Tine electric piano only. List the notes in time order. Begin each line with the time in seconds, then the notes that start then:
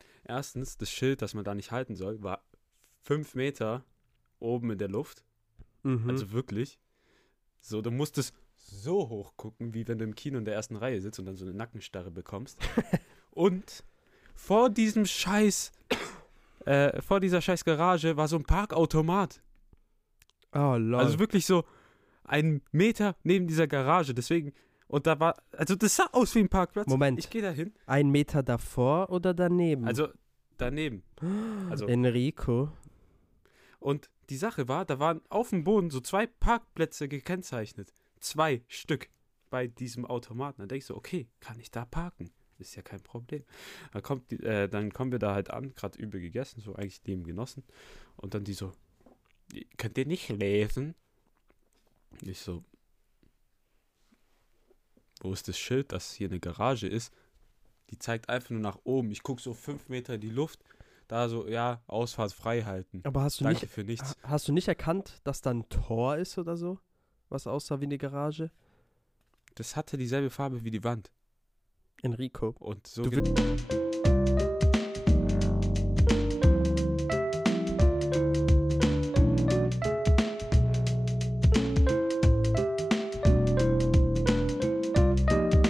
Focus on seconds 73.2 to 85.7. Already playing: G3 C4 D4 E4 B4 C5
73.36 D4 B4
73.70 E4 C5
74.04 F4 D5
74.37 G4 D#5
75.07 F3 A#3 D#4 D5
76.07 D4 A#4
76.42 F3 G3 C4 E4 C5
77.10 G4 E5
77.46 F3 G3 C4 E4
77.79 F4 D5
78.12 E4 C5
78.80 D4 B4
79.14 E3 A3 C#4 D4 E4 C#5
79.48 F#4 D5
79.82 G#4 E5
81.52 C#4 A4
81.86 E4 C5
82.55 G4 E5
83.23 G3 A3 C4 D4 F#4 D5
83.57 E4 C5
84.26 D4 B4
84.60 E4 C5
84.94 F4 D5
85.28 F3 A#3 D#4 G4 D5 D#5